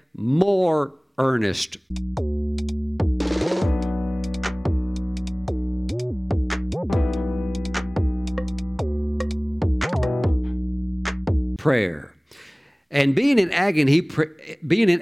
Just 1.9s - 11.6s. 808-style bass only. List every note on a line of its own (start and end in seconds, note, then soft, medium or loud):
1.90 2.14 B1 loud
2.17 2.96 D2 loud
3.00 3.43 B1 loud
3.41 3.61 F#3 loud
3.62 4.61 B1 loud
4.65 5.45 B1 loud
5.48 5.91 B1 loud
5.89 6.11 B2 medium
6.10 6.30 B1 loud
6.31 6.73 B1 loud
6.72 6.84 F#3 loud
6.82 6.92 B1 loud
6.93 7.92 B1 loud
7.96 8.76 B1 loud
8.79 9.58 D2 loud
9.62 9.84 B1 loud
9.82 9.92 F#3 loud
9.93 10.23 B2 loud
10.24 11.23 B1 loud
11.27 11.56 B1 loud